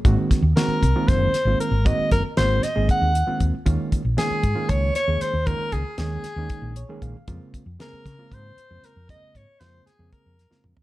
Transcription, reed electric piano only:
X:1
M:7/8
L:1/16
Q:1/4=116
K:Bbm
V:1 name="Reed electric piano"
z12 z2 | z12 z2 | z12 z2 | z8 z2 d2 f2 |
z12 z2 | z12 z2 |]
V:2 name="Reed electric piano"
[E,A,B,CG]3 z [E,A,B,CG]2 z [E,A,B,CF]3 z [E,A,B,CF]2 z | [E,A,B,CG]3 z [E,A,B,CG]2 z [E,A,B,CA]3 z [E,A,B,CF]2 z | [E,A,B,DF]3 z [E,A,B,DF]2 z [E,A,B,DF]3 z [E,A,B,DA]2 z | [E,A,B,DF]3 z [E,A,B,DA]2 z [E,A,B,DE]3 z [E,A,B,DA]2 z |
[D,A,B,CF]3 z [D,A,B,CA]2 z [D,A,B,CF]3 z [D,A,B,CF]2 z | [D,A,B,CF]3 z [D,A,B,CF]2 z [D,A,B,CA]3 z [D,A,B,CF]2 z |]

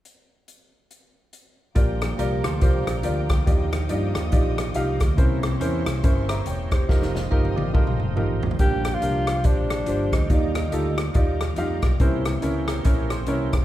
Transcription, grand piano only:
X:1
M:4/4
L:1/8
Q:"Swing" 1/4=141
K:Bb
V:1 name="Grand piano"
z8 | [FGBd] z [FGBd] z [FGBc] z [FGBd] z | [EFGd] z [EFGd] z [EFGd] z [EFGf] z | [_D=EBc] z [DEBc] z [DEBc] z3 |
[EFGB] z [EFGB] z [EFGB] z [EFGB] z | [DFGB] z [DFGB] z [DFGc] z [DFGc] z | [EFGd] z [EFGA] z [EFGd] z [EFGf] z | [_D=EBc] z [DEB_d] z [DEBd] z [DEBd] z |]
V:2 name="Grand piano"
z8 | B,,3 z4 z | E,3 z4 z | C,3 z2 [=eb] [_dg] [Gc]- |
[Gc] z6 z | B,,3 z4 z | E,3 z4 z | C,3 z4 z |]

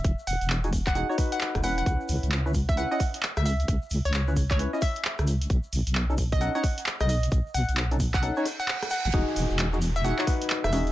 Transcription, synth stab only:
X:1
M:4/4
L:1/16
Q:"Swing 16ths" 1/4=132
K:E
V:1 name="Synth stab"
z4 z [DFG] z2 [DFG] [DFc] [DFB]4 [CEB]2- | [CEB]4- [CEB] [CEB] z2 [CEB] [CEd] z6 | z4 z [CEB] z2 [CEB] [CEd] z6 | z4 z [CDA] z2 [CDA] [CDc] z6 |
z4 z [CDA] z2 [CDA] [CDc] z6 | [DFG]4- [DFG] [DFG] z2 [DFG] [DFc] [DFB]4 [DFG]2 |]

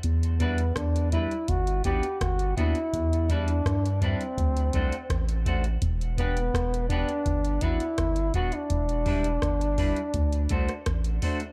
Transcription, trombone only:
X:1
M:4/4
L:1/16
Q:1/4=83
K:Em
V:1 name="Trombone"
z2 B,2 D2 E2 F2 G2 F2 E2- | E2 D4 C8 z2 | z2 B,4 D4 E4 F D- | D12- D2 z2 |]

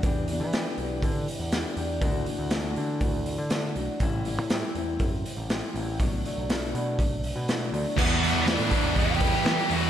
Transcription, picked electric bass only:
X:1
M:4/4
L:1/16
Q:1/4=121
K:Em
V:1 name="Picked electric bass" clef=bass
E,,3 E,2 z B,,,2 D,2 z E,,2 z E,,2 | D,,2 z D,,3 D,2 D,,3 D,3 B,,, z | A,,,3 A,,2 z E,,2 F,,2 z A,,,2 z A,,,2 | B,,,2 z B,,,3 B,,2 B,,,3 B,,3 D,, z |
E,,3 E,,2 A,, z E,,3 E,, z E, z E,,2 |]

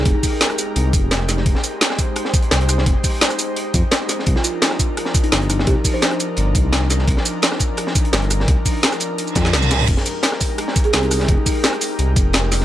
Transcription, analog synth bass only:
X:1
M:4/4
L:1/16
Q:1/4=171
K:Fm
V:1 name="Analog synth bass" clef=bass
F,,, z6 z C,,2 F,,, F,,,4- F,,, | F,,, z8 z3 C,,4 | F,,, z8 z F,, z4 z | C,, z8 z3 G,,,4 |
C,, z6 z G,,,2 C,, C,,4- C,, | C,, z8 z3 G,,,4 | C,, z8 z F,,2 C,,4 | F,,, z8 z3 C,,4 |
F,,, z6 z C,,2 F,,, F,,,4- F,,, |]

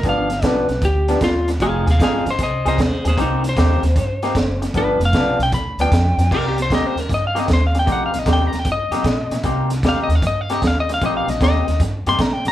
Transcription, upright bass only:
X:1
M:4/4
L:1/8
Q:"Swing" 1/4=153
K:Cm
V:1 name="Upright bass" clef=bass
G,,,2 =B,,, B,,, D,,2 E,,2 | F,,, E,, A,,, A,,, C,, C,, E,, E,, | C,,2 E,, E,, G,,2 ^F,,,2 | G,,, F,,, =B,,, B,,, D,, D,, F,, F,, |
C,,2 E,, E,, G,,2 E,,2 | B,,, B,,, E,, E,, G,, G,, B,, B,, | C,,2 E,, E,, G,,2 E,,2 | B,,, B,,, E,, E,, G,, G,, B,, A,,, |]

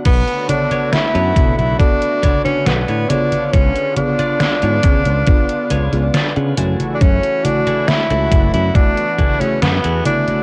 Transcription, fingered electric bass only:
X:1
M:4/4
L:1/16
Q:1/4=69
K:Bdor
V:1 name="Fingered electric bass" clef=bass
B,,, z4 F,, B,, B,,, z4 B,,, A,, z2 | C,, z4 G,, C, C,, z2 C,, C,, z C, F,, z | F,, z4 C,, F,,, F,, z4 F,, E,, z2 |]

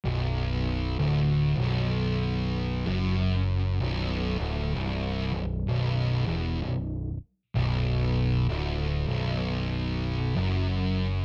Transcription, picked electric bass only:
X:1
M:4/4
L:1/8
Q:"Swing" 1/4=64
K:Bm
V:1 name="Picked electric bass" clef=bass
B,,,,2 D,,, B,,,,3 F,,,2 | B,,,, D,,, =C,,, B,,,, B,,,, E,,, B,,,, z | B,,,,2 D,,, B,,,,3 F,,,2 |]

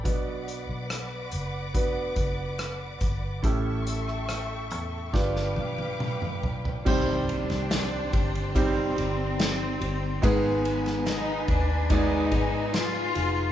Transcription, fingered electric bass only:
X:1
M:4/4
L:1/16
Q:1/4=71
K:Glyd
V:1 name="Fingered electric bass" clef=bass
B,,,3 B,,,3 F,,,4 F,,,4 G,,,2 | A,,,6 E,,2 G,,,2 B,,,4 B,,,2 | [K:Cm] C,,3 C,,3 G,,,4 G,,,4 G,,,2 | A,,,6 E,,4 A,,4 F,,,2 |]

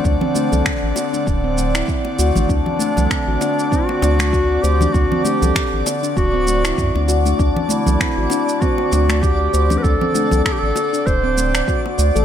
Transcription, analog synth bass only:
X:1
M:4/4
L:1/16
Q:"Swing 16ths" 1/4=98
K:Dmix
V:1 name="Analog synth bass" clef=bass
D,, z2 C,, z A,,, z2 D,,,4 z2 D,, A,,, | D,, z2 C,, z A,,, z4 D,,4 D,, z | D,, z2 C,, z A,,, z2 D,,,4 F,, D,,3 | D,, z2 C,, z A,,, z4 D,,4 D,, z |
D,, z2 C,, z A,,, z2 D,,,4 z2 D,, A,,, |]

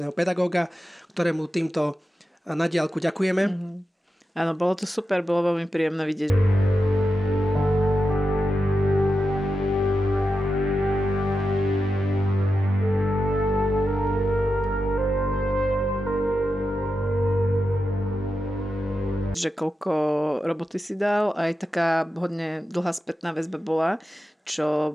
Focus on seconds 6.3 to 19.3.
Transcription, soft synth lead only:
X:1
M:4/4
L:1/8
Q:1/4=55
K:Gm
V:1 name="Soft synth lead"
A4 G2 G2 | G3 z A2 B2 | c2 B B4 z |]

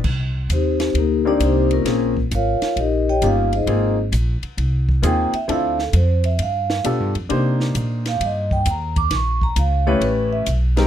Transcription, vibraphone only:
X:1
M:4/4
L:1/8
Q:"Swing" 1/4=132
K:Cdor
V:1 name="Vibraphone"
z2 [CEGc]2 [B,EGB] [Dd] [CEGc] [B,^CFB]- | [B,^CFB] z [FB_df]2 [EGBe] [Gdeg] [Ff] [E_A=ce]- | [E_Ace] z4 z g =e | f A c =e f2 z2 |
z3 f e g b d' | _d' b f _d =B =e z2 |]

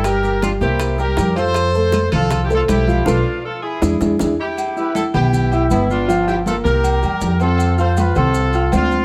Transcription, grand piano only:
X:1
M:4/4
L:1/8
Q:1/4=159
K:Ephr
V:1 name="Grand piano"
[G,Gg]2 [G,Gg] [_B,_Bc]2 [G,Gg] [G,Gg] [F,Ff]- | [F,Ff] [A,Ac]2 [F,Ff]2 [A,Ac]2 [F,Ff] | [FAB] z3 [DE^G] [DEG] [DEG] z | z [Eee']2 [B,Bb]2 [Eee'] [B,Bb]2 |
[F,Ff]2 [_B,_B_b] [B,Bb]2 [G,Gg]2 [Ccc']- | [Ccc'] [Fff']2 [Ccc']2 [Fff'] [Ccc']2 |]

